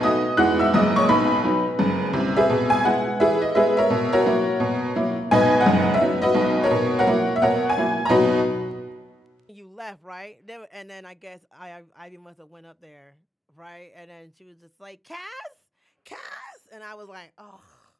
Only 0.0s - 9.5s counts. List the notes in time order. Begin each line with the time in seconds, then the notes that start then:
0.03 A3 B3 F#4 D#5 D#6
0.37 E2 E3 G#3 B3 D#4 F#5 F#6
0.59 E5 E6
0.74 F#1 F#2 G#3 A#3 E4 D#5 D#6
0.96 C#5 C#6
1.09 B1 B2 B4 B5
1.44 F#3 B3 D#4
1.79 F#1 F#2
2.13 C2 C3
2.36 G#4 B4 E5
2.50 B2
2.70 G#5
2.85 G#3 B3 E4 F#5
3.20 E3 G#4 B4 E5
3.42 D#5
3.55 G#3 B3 E4 G#4 B4 E5
3.77 A#4 C#5 E5
3.90 B2
4.13 F#4 A#4 C#5
4.26 F#3 A#3 E4
4.60 B2
4.96 F#3 A#3 E4
5.31 B1 B2 B4 D#5 G#5
5.61 B4 D#5 F#5
5.66 F#1 F#2
5.94 E5
6.01 F#3 B3 D#4
6.22 F#4 B4 D#5
6.34 B1 B2
6.64 F#4 A#4 C#5
6.71 B2
6.99 A#4 C#5 F#5
7.07 F#3 A#3 E4
7.36 E5
7.42 B2 A#4 C#5 F#5
7.69 G#5
7.77 F#3 A#3 E4
8.05 B2 A#5
8.10 F#3 D#4 F#4 B4 D#5 B5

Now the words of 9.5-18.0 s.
You left, right? Then, and then I guess I Ivy must have went up there, right? And then she was just like, "Cass, Cass," and I was like, "Oh."